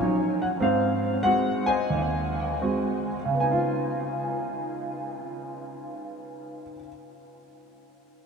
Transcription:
Already playing: C#5
0.01 F#3 C#4 D#4
0.42 F#5
0.60 G#2 C4 C5 F5
1.23 G#3 C4 F#4 F#5
1.66 C5 D#5 G#5
1.90 D#2
2.61 G#3 C4 F#4
3.25 C#3
3.34 B3
3.40 D#4 G#5
3.51 F4

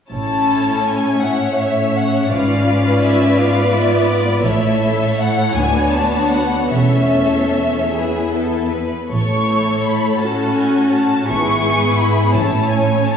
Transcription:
0.10 A1 A2 C#4 E4 A4 C#5 A5
0.86 G#5
1.21 A3 C#4 C#5 E5 F#5
1.60 E5
1.97 F#5
2.30 G#1 G#2 C#4 F4 B4 D5 F5
3.02 E5
3.35 B3 F4 D5 F5
3.72 E5
4.08 D5
4.44 A1 A2 A3 E4 A4 C#5 E5
5.18 F#5
5.53 D2 B3 D4 F#4 G#5
5.92 A5
6.33 F#5
6.71 E1 E2 A3 C#4 A4 C#5 E5
7.93 B3 E4 G#4
8.32 A4
8.71 B4
9.09 A1 A2 A3 E4 A4 C#5 C#6
9.86 B5
10.22 C#4 F#4 A5
10.58 G#5
10.94 A5
11.29 G#1 G#2 B3 E4 G#4 C#6
12.00 B5
12.35 A1 A2 A3 C#4 C#5 A5
12.71 G#5
13.07 A5

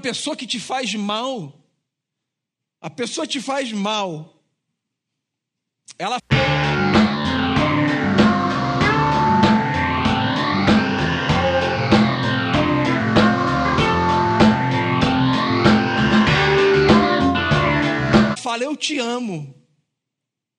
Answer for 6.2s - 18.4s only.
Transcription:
6.31 D2 D3 C4, kick, crash
6.46 D2
6.62 A3, closed hi-hat
6.77 G2
6.94 D3, kick, snare, closed hi-hat
7.24 F2 C4, closed hi-hat
7.56 D3 D4, kick, closed hi-hat
7.71 A1
7.88 A3, closed hi-hat
8.03 G2
8.18 C4 F4, kick, snare, closed hi-hat
8.49 C2 F4, snare, closed hi-hat
8.80 D3 A4, kick, closed hi-hat
8.96 D2
9.11 A3, closed hi-hat
9.28 G2
9.43 D3, kick, snare, closed hi-hat
9.74 F2 C4, closed hi-hat
10.05 D3, kick, closed hi-hat
10.20 A1
10.36 A3, closed hi-hat
10.51 G2
10.67 C4, kick, snare, closed hi-hat
10.98 E2 F4, snare, closed hi-hat
11.29 F2 F3 C4, kick, closed hi-hat
11.46 F2
11.61 A3, closed hi-hat
11.76 A2
11.91 F3, kick, snare, closed hi-hat
12.17 A#3
12.22 A2 C4, closed hi-hat
12.53 F3 D4, kick, closed hi-hat
12.69 C2
12.84 A3 E4, closed hi-hat
13.01 A2
13.16 C4 F4, kick, snare, closed hi-hat
13.47 D2 F4, closed hi-hat
13.65 G4
13.77 F3 A4, kick, closed hi-hat
13.93 F2
14.08 A3, closed hi-hat
14.25 A2
14.40 F3, kick, snare, closed hi-hat
14.71 A2 C4, closed hi-hat
15.01 F3, kick, closed hi-hat
15.18 C2
15.33 A3, closed hi-hat
15.49 A2
15.65 C4, kick, snare, closed hi-hat
15.96 D2 F4, snare
16.11 snare
16.26 D2 D3 A3 D4 G4, kick, crash
16.57 D3 A3 D4, closed hi-hat
16.72 D2 A3 D4, closed hi-hat
16.87 D3 A3 D4 F4, kick, snare, closed hi-hat
17.03 A3 D4
17.19 F2, muted distorted electric guitar stroke, closed hi-hat
17.35 A3 D4 E4
17.51 D2 E4, kick, closed hi-hat
17.66 A3 D4
17.81 D3 A3 D4, closed hi-hat
17.98 C2
18.12 D3 A3 D4, kick, snare, closed hi-hat
18.28 A3 D4

